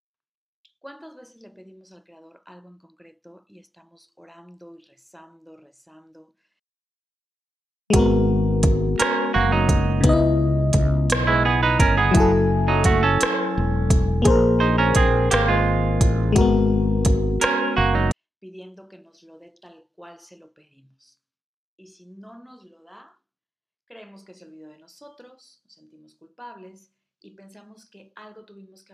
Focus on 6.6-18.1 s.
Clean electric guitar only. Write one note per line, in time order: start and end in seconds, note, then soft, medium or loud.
8.99 9.33 C#4 medium
8.99 9.33 A#4 medium
9.34 9.51 A#3 medium
9.34 9.51 F#4 medium
9.52 10.02 F#3 soft
9.52 10.02 D#4 medium
11.27 11.44 G#3 medium
11.27 11.44 E4 medium
11.45 11.62 B3 medium
11.45 11.62 G#4 medium
11.63 11.79 D#4 medium
11.63 11.79 B4 medium
11.80 11.97 C#4 medium
11.80 11.97 A#4 medium
11.98 12.31 B3 soft
11.98 12.31 G#4 medium
12.68 12.85 F#3 medium
12.68 12.85 D#4 medium
12.85 13.02 A3 medium
12.85 13.02 F#4 medium
13.03 14.04 C#4 medium
13.03 14.04 A4 medium
14.60 14.77 D#4 medium
14.60 14.77 C5 medium
14.78 14.95 C#4 medium
14.78 14.95 A#4 medium
14.96 15.30 C4 medium
14.96 15.29 G#4 medium
15.31 15.48 A#3 medium
15.31 15.48 G4 medium
15.48 16.33 G#3 medium
15.48 16.32 F4 medium
17.41 17.75 C#4 medium
17.41 17.75 A#4 medium
17.77 17.94 A#3 medium
17.77 17.93 F#4 medium
17.94 18.12 F#3 medium
17.94 18.12 D#4 medium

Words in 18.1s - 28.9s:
pidiendo que nos lo dé tal cual se lo pedimos? Y si no nos lo da, creemos que se olvidó de nosotros, nos sentimos culpables y pensamos que algo tuvimos que